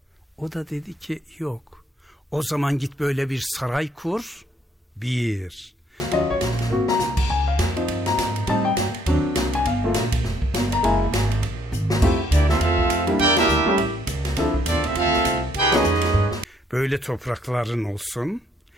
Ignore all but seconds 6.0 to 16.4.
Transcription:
Already playing: D2
6.11 D#2 F#3 C#4 F4 D#5, kick, ride
6.21 C#2
6.30 A#1 C#5
6.41 A#1, kick, snare, hi-hat pedal, ride
6.51 snare
6.59 snare, ride
6.69 G#1 A#3 C4 F#4
6.87 A#5, muted upright bass stroke, snare
6.99 C2, snare, hi-hat pedal
7.17 kick, crash
7.29 C#2 G#5, kick
7.48 F5
7.59 F2, kick, snare, hi-hat pedal, ride
7.76 F3 C4 D#4, ride
7.88 G2, kick, ride
8.06 A#5, snare, ride
8.18 G#2, kick, snare, hi-hat pedal, ride
8.36 ride
8.47 A2 G3 C4 D#4 A5, kick, ride
8.65 G5
8.77 G2, kick, snare, hi-hat pedal, ride
8.93 muted upright bass stroke, ride
9.06 D#2 F#3 C4 D4, kick, ride
9.23 muted upright bass stroke
9.35 C2, kick, snare, hi-hat pedal, ride
9.53 G#5, ride
9.65 G1 F5, kick, ride
9.84 A3 A#3 F4
9.94 A#1, kick, snare, hi-hat pedal, ride
10.12 kick, ride
10.24 F1, kick, snare
10.42 muted upright bass stroke, kick
10.54 G1, kick, snare, hi-hat pedal, ride
10.72 A#5, ride
10.83 F#1 G#3 A#3 E4 G#5, kick, ride
11.12 G#1, kick, snare, hi-hat pedal, ride
11.31 ride
11.42 A#1, kick, ride
11.72 G#1, hi-hat pedal
11.90 snare
12.02 F2 A3 C4 E4 F4 G4, kick, crash
12.31 D2 A#3 D4 E4 G4 D5, kick, hi-hat pedal, ride
12.49 A3 C4 E4 F4 A4 E5, snare
12.60 E2 A3 C4 F4 A4 E5 F5, kick, ride
12.78 kick
12.89 F2, hi-hat pedal, ride
13.07 G3 A#3 D4 E4 G4, ride
13.19 E2 A#3 D4 E4 G4 A#4 D5 G5, kick, ride
13.36 G3 A#3 D4 E4 G4 A#4 E5, snare, ride
13.48 D2, hi-hat pedal
13.66 G3 A3 C#4 E4 G4, muted upright bass stroke
13.77 A1, kick, ride
14.07 C#2, kick, hi-hat pedal, ride
14.25 snare, ride
14.36 D2 F3 C4 D4 E4 A4, kick, snare, ride
14.54 muted upright bass stroke, kick
14.66 E2 F3 A3 C4 D4 F4 A4 D5, kick, hi-hat pedal, ride
14.75 D2
14.84 C2 A3 C4 E4 F4 A4 E5, ride
14.95 F2 A3 C4 F4 A4 E5 F5, kick, ride
15.05 D2
15.13 C2, snare
15.25 C2, kick, hi-hat pedal, ride
15.54 C#2 D#4 G4 G#4 G5, kick, ride
15.58 B4
15.72 F3 G#3 B3 C#4 D#4 G#4 B4, snare, ride
15.76 D#5
15.84 F2, hi-hat pedal
15.94 snare
16.01 snare, ride
16.14 G2, kick
16.31 muted upright bass stroke, snare

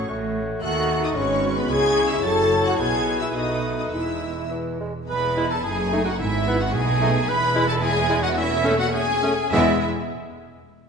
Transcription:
Already playing: F#3 G#4 A4
0.09 A1 A2 A3 F#4 C#5
0.62 D#2 D#3 A3 F#4 A4 F#5 F#6
1.02 D#4 D#5 D#6
1.16 G#1 G#2 G#3 C#4 B4 C#5 C#6
1.56 B3 B4 B5
1.69 C#2 C#3 E4 G#4 C#5 G#5 G#6
2.10 E4 E5 E6
2.23 F#1 F#2 F#3 A4 A5 A6
2.65 F#4 F#5 F#6
2.78 B1 B2 G#3 G#4 B4 G#5 G#6
3.19 E4 E5 E6
3.34 B1 B2 A3 D#4 F#4 D#5 D#6
3.77 D#4 D#5 D#6
3.92 E1 E2 G#3 E4 E5 E6
4.51 E3
4.80 G#3
5.08 E1 E2 B3 G#4 B4 B5
5.37 G#3 E4
5.50 A4 A5
5.64 F#1 F#2 A3 D#4 G#4 G#5
5.92 A3 D#4
6.05 F#4 F#5
6.20 G#1 G#2 B3 E4 E5
6.48 B3 E4
6.61 F#4 F#5
6.74 B1 B2 A3 D#4 G#4 G#5
7.01 A3 D#4
7.27 E1 E2 G#3 E4 B4 B5
7.55 G#3 E4
7.68 A4 A5
7.82 G#4 G#5
8.09 G#3 E4
8.23 F#4 F#5
8.37 A3 C#4 E4 E5
8.64 A3 C#4
8.79 F#4 F#5
8.93 G#4 G#5
9.23 A3 C#4
9.52 E1 E2 G#3 B3 E4 E5

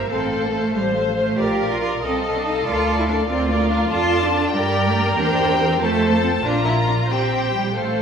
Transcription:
0.10 A1 C4 A4 C5 F5
0.31 A4 C5 F5
0.43 A#3
0.52 A3 A4 C5 F5
0.74 A1 G3 A4 C5 F5
0.95 F3 A4 C5 F5
1.17 A3 A4 C5 F5
1.38 A#1 F4 G4 A#4 D5 F5
1.60 F4 D5 F5
1.70 F4
1.81 F4 D5 F5
2.02 C2 C4 A4 D#5 F5
2.23 A4 D#5 F5
2.35 D4
2.45 D#4 A4 D#5 F5
2.65 D2 F4 A#4 D5 F5
2.87 A#4 D5 F5
2.99 E4
3.08 D4 A#4 D5 F5
3.28 D2 C4 F4 A#4 D5 F5
3.50 A#3 A#4 D5 F5
3.71 D4 A#4 D5 F5
3.91 F2 F4 A4 D5 A5
4.23 D4
4.34 D4
4.54 G2 G3 A#4 D5 G5
4.87 A3
4.97 A#3
5.18 E2 D4 G4 C5 G5
5.50 C4
5.60 C4
5.81 F2 A3 F4 A4 C5 A5
6.13 A#3
6.23 C4
6.44 A#1 D4 F4 A#4 A#5
6.65 E4
6.86 D4
7.09 A#1 C4 G4 C5 G5
7.53 G3
7.76 A1 A3 A4 C5 F5

